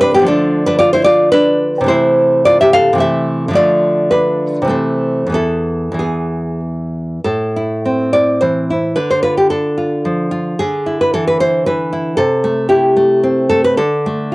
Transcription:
nylon-string guitar
Already playing: C3 E3 A3
0.01 D4 B4
0.14 B3 G4
0.19 D3 F3
0.25 A3 D4 A4
0.66 D4 B4
0.79 F4 D5
0.93 E4 C5
1.04 F4 D5
1.32 D4 B4
1.81 C3 E3
1.86 A3 E4 C5
2.45 F4 D5
2.61 G4 E5
2.73 A4 F5
2.93 C3 E3
2.98 A3 A4 E5
3.48 D3 F3
3.54 A3 F4 D5
4.11 D4 B4
4.62 C3 E3
4.67 A3 C4 A4
5.27 E2 E3
5.32 B3 E4 A4
5.92 E2 E3
5.99 B3 G#4
7.24 A2 A4
7.56 E4
7.85 C4
8.13 E4 D5
8.41 E3 C5
8.70 E4
8.96 D3 B4
9.11 C5
9.23 F4 B4
9.37 G4
9.50 D4 A4
9.78 F4
10.05 F3
10.31 F4
10.59 D3 G#4
10.86 E4
11.01 B4
11.14 E3 A4
11.27 B4
11.40 E4 C5
11.66 E3 B4
11.93 E4
12.17 C3 A4
12.44 A3
12.69 E4 G4
12.97 A3
13.24 C4
13.49 A3 A4
13.64 B4
13.77 D3 A4
14.06 A3

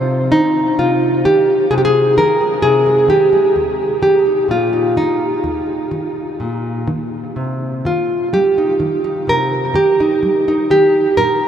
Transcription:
nylon-string guitar
Already playing: C3 C5
0.31 D#3 D#4
0.79 C3 F4
1.25 D#3 G4
1.71 C3 G#4
1.78 G4
1.85 G#4
2.17 D#3 A#4
2.41 G#3
2.62 C3 G#4
2.86 G#3
3.08 D#3 G4
3.33 G#3
3.56 D#2
4.02 D#3 G4
4.26 D#4
4.48 A#2 F4
4.73 D#4
4.96 D#3 D#4
5.44 D#2
5.91 D#3
6.40 A#2
6.88 D#3
7.36 C3
7.85 D#3 F4
8.33 G3 G4
8.58 D#4
8.80 D#3
9.04 D#4
9.27 C3 A#4
9.74 D#3 G4
10.00 D#4
10.23 G3
10.48 D#4
10.70 D#3 G4
11.17 A#2 A#4

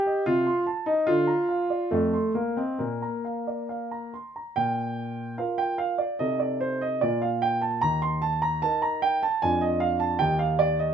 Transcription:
grand piano
Already playing: G4
0.06 D#5
0.26 C3 F4
0.47 C6
0.66 A5
0.86 D#4 D#5
1.07 D3 F4
1.27 A#5
1.49 F5
1.70 D5
1.91 F2 A3
2.13 C6
2.34 A#3 F5
2.57 C4 D#5
2.79 A#2 A#3
3.02 A#5
3.25 F5
3.47 D5
3.69 F5
3.91 A#5
4.14 C6
4.36 A#5
4.56 A#2 G5
5.38 F4 A#4 F5
5.58 G5
5.78 F5
5.98 D5
6.19 C3 D#4 A4 D#5
6.40 D5
6.61 C5
6.81 D#5
7.01 A#2 F4 A#4 D5
7.22 F5
7.42 G5
7.61 A5
7.81 D#2 A#5
8.02 C6
8.22 A5
8.42 A#5
8.62 D#4 A#4 A5
8.82 A#5
9.02 G5
9.23 A5
9.42 F2 D4 F4 G#5
9.61 D#5
9.80 F5
10.00 A5
10.19 D#2 D#4 G4 G5
10.39 F5
10.59 D5
10.79 D#5

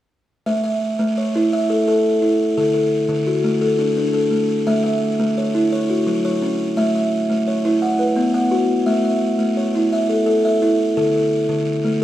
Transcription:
kalimba
0.46 A3 E5
0.64 E5
0.99 A3
1.18 C#5
1.35 E4
1.53 E5
1.70 A4
1.88 A4
2.22 E4
2.57 D3 A4
2.74 A4
3.09 D3
3.27 F#4
3.44 A3
3.61 A4
3.79 D4
3.97 D4
4.13 A4
4.31 A3
4.67 A3 E5
4.84 E5
5.19 A3
5.38 C#5
5.55 E4
5.73 C#5
5.90 F#4
6.07 F#3
6.25 C#5
6.42 C#4
6.77 A3 E5
6.95 E5
7.30 A3
7.48 C#5
7.65 E4
7.82 F#5
7.99 B4
8.16 B3
8.34 F#5
8.51 F#4
8.86 A3 E5
9.04 E5
9.39 A3
9.57 C#5
9.75 E4
9.93 E5
10.09 A4
10.26 A4
10.45 E5
10.62 E4
10.97 D3 A4
11.15 A4
11.49 D3
11.85 A3

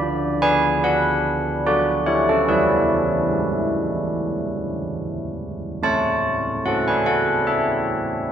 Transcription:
church bells
Already playing: D3 D5 B5
0.02 D4
0.42 B4 G#5
0.84 B4 F#5
1.67 F#4 D5
2.06 E4 C#5
2.29 C#4 A4
2.49 E3 E4 B4
3.31 G#3
5.83 A3 C#5 A5
6.66 C#4 A4 F#5
6.88 B4 G#5
7.06 A4 F#5
7.47 A4 E5

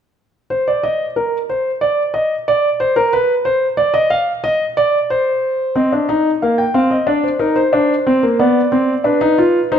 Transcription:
grand piano
0.50 C5
0.68 D5
0.83 D#5
1.16 A#4
1.49 C5
1.81 D5
2.14 D#5
2.48 D5
2.80 C5
2.96 A#4
3.13 B4
3.45 C5
3.77 D5
3.94 D#5
4.10 F5
4.44 D#5
4.77 D5
5.10 C5
5.76 C4 D#5
5.92 D4
6.09 D#4
6.42 A#3 F5
6.58 G5
6.74 C4 F5
6.91 D#5
7.07 D4 D5
7.24 C5
7.39 D#4 A#4
7.56 C5
7.73 D4
8.07 C4
8.23 A#3
8.39 B3 D5
8.72 C4
9.04 D4 B4
9.21 D#4
9.38 F4
9.72 D#4 C5

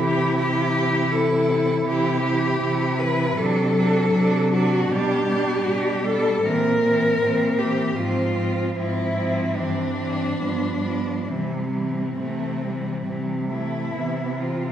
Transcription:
cello
Already playing: C3 E3 E4
0.00 G4
0.38 G4
1.11 A4
1.85 C3 E3 E4 G4
2.22 E3 E4
2.58 C3 E3
2.63 E4
2.97 E3 E4 B4
3.35 C3 F#3 D4 A4
3.75 F#3 D4
4.13 C3 F#3 D4
4.52 F#3 D4 F#4
4.89 B2 G3 D4 G4
5.28 G3 D4
5.66 B2 G3 D4
6.04 G3 D4 A4
6.43 A#2 E3 C4 A#4
6.81 E3 C4
7.19 A#2 E3 C4
7.57 E3 C4 G4
7.96 G#2 F3 C4 F4
8.35 F3 C4
8.75 G#2 F3 C4 E4
9.16 F3 C4
9.56 G2 E3 C4 D4
9.97 E3 C4
10.40 G2 F3 B3
10.82 F3 B3
11.27 C3 E3 G3 C4
11.72 E3 G3
12.18 C3 E3 A3
12.63 E3 G3
13.06 C3 E3 G3
13.49 E3 A3 E4
13.93 C3 E3 B3
14.37 E3 C4 F4

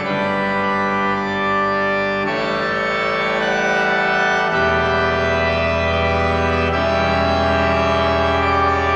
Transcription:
pipe organ
0.04 G1 G2 G3 D4 B4
1.15 D5
2.26 A1 A2 G3 A3 A4 C#5
3.41 F#5
4.51 E1 E2 G3 B3 G4 E5
6.73 E1 E2 G3 C#4 G4 E5
8.42 D5

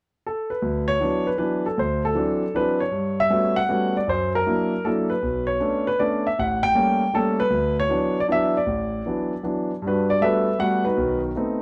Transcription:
grand piano
0.27 A4
0.50 B4
0.62 D2
0.88 C#5
1.00 E3 F#3 B3 D4
1.27 B4
1.38 E3 F#3 B3 D4 B4
1.66 A4
1.77 D2 C5
2.05 A4
2.15 E3 F#3 C4 D4
2.54 E3 F#3 C4 D4 B4
2.80 C#5
2.91 G2
3.20 E5
3.30 G3 A3 B3 C#4 F#4
3.56 F#5
3.69 G3 A3 B3 C#4 F#4
3.97 D5
4.07 F#2 C5
4.35 A#4
4.46 F#3 A#3 D4 E4
4.84 F#3 A#3 D4 E4 A4
5.10 B4
5.22 B1
5.47 C#5
5.60 A3 B3 C#4 D4
5.87 B4
5.99 A3 B3 C#4 D4 D5
6.27 E5
6.39 A1 F#5
6.63 G5
6.75 G3 A3 A#3 C#4
7.13 G3 A3 A#3 C#4 A4
7.40 B4
7.50 D2
7.80 C#5
7.89 E3 F#3 B3 D4
8.20 D5
8.28 E3 F#3 B3 D4 E5
8.57 D5
8.66 A1
9.06 E3 F#3 B3 D4
9.43 E3 F#3 B3 D4
9.82 G2
9.86 D4 F#4 B4
10.10 D5
10.21 G3 A3 B3 F#4 A4 B4 E5
10.58 G3 A3 B3 F#4 F#5
10.85 D#4 F#4 B4
10.97 B1 D#3
11.36 A3 B3 C4 D#4

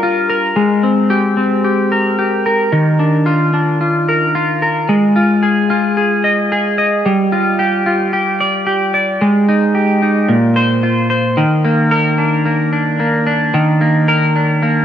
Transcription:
clean electric guitar
Already playing: G3 D4 A#4
0.03 F4
0.30 A#4
0.56 G#3
0.84 C4
1.10 G4
1.37 C4
1.65 G4
1.92 A#4
2.19 G4
2.46 A#4
2.72 D#3
2.99 D4
3.26 F4
3.54 D4
3.81 F4
4.08 A#4
4.35 F4
4.62 A#4
4.89 G#3
5.16 F4
5.42 G#4
5.70 F4
5.97 G#4
6.24 D#5
6.52 G#4
6.78 D#5
7.06 G3
7.32 F4
7.59 G4
7.86 F4
8.13 G4
8.40 D5
8.67 G4
8.94 D5
9.21 G#3
9.48 D#4
9.75 G4
10.02 D#4
10.29 A#2
10.56 C5
10.83 F4
11.10 C5
11.37 D#3
11.65 A#3
11.91 A#4
12.18 D4
12.45 A#3
12.72 D4
13.00 A#3
13.27 D4
13.54 D#3
13.81 A#3
14.08 A#4
14.36 D4
14.63 A#3

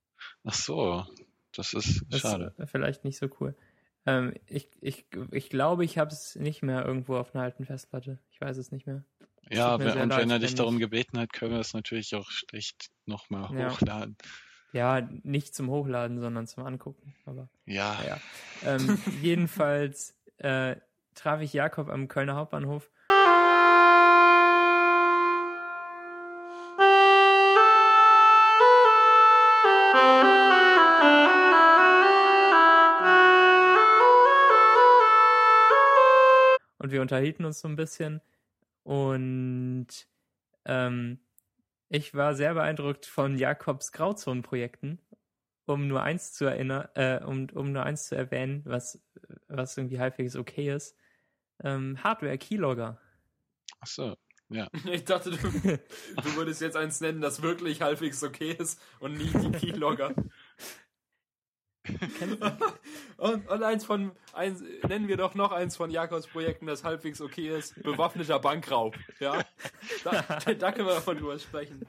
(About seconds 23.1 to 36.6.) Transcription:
cor anglais
Already playing: G4
23.25 F4
26.80 G4
27.56 A4
28.60 B4
28.85 A4
29.65 G4
29.93 C4
30.23 G4
30.51 F#4
30.77 E4
31.02 D4
31.26 F#4
31.52 E4
31.77 F#4
32.02 G4
32.52 E4
33.02 F#4
33.76 A4
34.00 B4
34.26 C#5
34.50 A4
34.76 B4
35.00 A4
35.71 C#5
35.96 C5

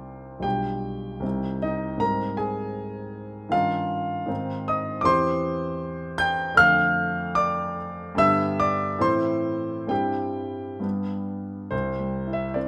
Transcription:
grand piano
Already playing: C2 G3 C4 D#4 C5 D5 C6 D6
0.40 B1 G3 D4 F4 G4 G5
1.20 C2 G3 C4 D#4
1.62 D#4 D#5
1.98 G#2 G3 C4 D#4 A#4 A#5
2.37 G#4 G#5
3.49 G2 D#3 C#4 D#4 F4 F5
4.26 G#2 D#3 C4 D#4
4.68 D#5 D#6
5.01 E2 E3 C4 D6
5.05 G4 C5 C6
6.18 G5 G6
6.55 F2 D3 A3 A4 F5 F6
7.35 D5 D6
8.15 G2 D3 B3 G4 E5 E6
8.60 D5 D6
8.99 A2 E3 C4 E4 C5 C6
9.87 G2 G3 C4 E4 G4 G5
10.79 G2 G3 B3 D4
11.71 C2 C5
12.00 G3
12.27 E4
12.33 E5
12.54 C4 D5

